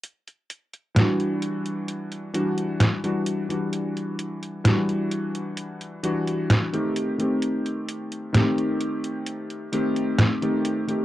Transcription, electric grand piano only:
X:1
M:4/4
L:1/16
Q:1/4=65
K:Clyd
V:1 name="Electric grand piano"
z4 [E,G,DF]6 [E,G,DF]3 [E,G,DF]2 [E,G,DF]- | [E,G,DF]4 [E,G,DF]6 [E,G,DF]3 [_E,A,CG]2 [E,A,CG]- | [_E,A,CG]4 [E,A,CG]6 [E,A,CG]3 [E,A,CG]2 [E,A,CG] |]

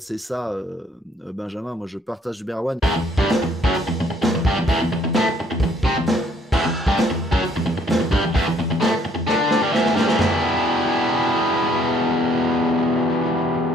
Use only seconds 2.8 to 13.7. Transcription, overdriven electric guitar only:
X:1
M:4/4
L:1/16
Q:1/4=132
K:Em
V:1 name="Overdriven electric guitar" clef=bass
[E,,E,] E,,2 [G,,G,] z E,,2 [F,,F,] z E,, E,, z E,, E,, [G,,G,] E,, | [E,,E,] E,, E,, E,, [A,,A,] z2 E,, E,,2 [C,C] E,,2 z3 | [E,,E,] E,,2 [G,,G,] z E,,2 [F,,F,] z E,, E,, z E,, E,, [G,,G,] E,, | [E,,E,] E,, E,, E,, [A,,A,] z2 E,, [D,D]3 [G,,G,] [E,,E,]2 [G,,G,] [E,,E,] |
[E,,B,,E,G,B,E]16- | [E,,B,,E,G,B,E]16 |]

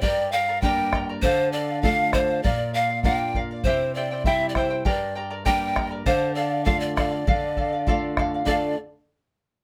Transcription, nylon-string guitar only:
X:1
M:2/4
L:1/8
Q:1/4=99
K:Dm
V:1 name="Nylon-string guitar"
G,,2 [G,B,D]2 | D,2 [A,DF]2 | B,,2 [B,DF]2 | C,2 [G,CE]2 |
G,,2 [G,B,D]2 | D,2 [A,DF]2 | D,2 [A,DF]2 | [D,A,DFA] z3 |]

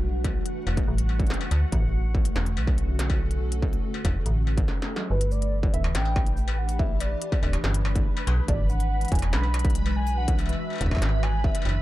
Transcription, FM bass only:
X:1
M:4/4
L:1/8
Q:1/4=142
K:Glyd
V:1 name="FM bass" clef=bass
B,,,2 z E,,, A,,,2 z D,, | A,,,3 E,,, B,,,4- | B,,,2 z E,,, A,,,2 z2 | G,,,3 D,,, A,,,4- |
A,,,2 z D,,, G,,,2 z B,,, | ^G,,,3 E,,, B,,,4- | B,,,2 z E,,, ^G,,,2 z F,,, |]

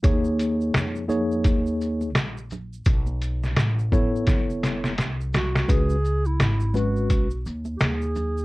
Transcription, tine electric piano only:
X:1
M:4/4
L:1/8
Q:"Swing 16ths" 1/4=85
K:C#dor
V:1 name="Tine electric piano"
[A,DGc]3 [A,DGc]3 z2 | z3 [B,E=Ac]3 z2 | [G,CFB] z2 [G,CFB] z4 |]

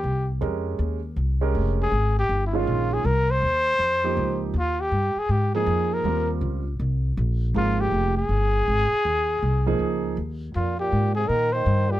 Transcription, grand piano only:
X:1
M:4/4
L:1/8
Q:"Swing" 1/4=160
K:Fm
V:1 name="Grand piano"
z2 [A,DGB]3 z2 [A,DGB]- | [A,DGB]2 z3 [E,A,DF]3 | z4 z [F,B,EG]3 | z4 z [F,B,EA]3 |
[G,CFB]3 z4 z | [F,A,B,E]3 z4 z | z3 [F,B,EA]3 z2 | z8 |]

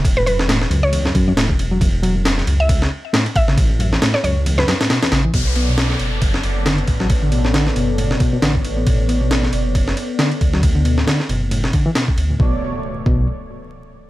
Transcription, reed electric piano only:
X:1
M:4/4
L:1/16
Q:"Swing 16ths" 1/4=136
K:Bm
V:1 name="Reed electric piano" clef=bass
z A,, F,, E,, A,, z F,, z E,, F,, F,, F,, A,, z2 F, | F,, z F, F,,4 z4 z A,, z2 C, | z A,, F,, E,, A,, z F,, z E,, F,, F,, A,, B,, E,, C, E, | B,, z B, B,,4 z4 z D, z2 F, |
z D, B,, A,, D, z B,, z A,, B,, B,, B,, D, z2 B, | B,, z B, B,,4 z4 z D, z2 F, | z D, B,, A,, D, z B,, z A,, B,, D, E, B,, z2 A,, | B,, z4 z B,,2 z8 |]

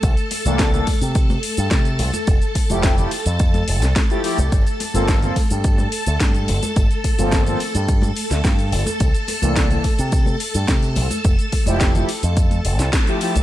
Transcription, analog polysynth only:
X:1
M:4/4
L:1/16
Q:1/4=107
K:Gdor
V:1 name="Analog polysynth"
z3 [E,B,DA]2 [E,B,DA] z8 z2 | z3 [F,A,EG]2 [F,A,EG] z6 z [F,A,EG] [F,A,EG] z | z3 [F,B,CA]2 [F,B,CA] z8 z2 | z3 [F,B,CA]2 [F,B,CA] z8 z2 |
z3 [E,B,DA]2 [E,B,DA] z8 z2 | z3 [F,A,EG]2 [F,A,EG] z6 z [F,A,EG] [F,A,EG] z |]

